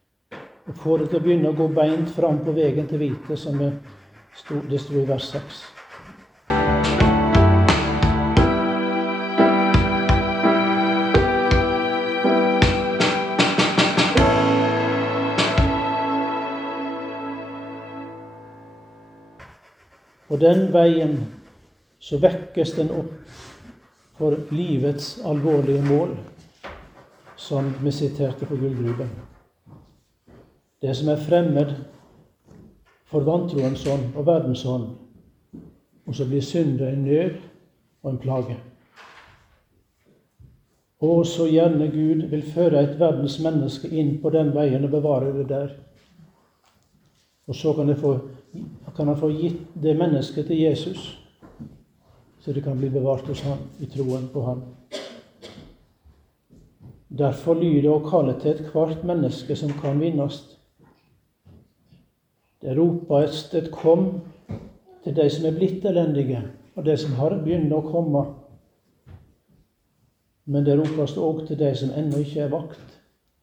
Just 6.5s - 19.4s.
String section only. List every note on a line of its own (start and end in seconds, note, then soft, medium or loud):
6.50 14.14 E4 medium
6.50 8.33 A4 medium
6.50 8.33 D5 medium
6.50 8.33 F#5 medium
8.38 14.14 G4 medium
8.38 14.14 B4 medium
8.38 14.14 G5 medium
14.18 17.98 C#4 medium
14.18 17.98 E4 medium
14.18 17.98 A4 medium
14.18 17.98 B4 medium
14.18 17.97 E5 medium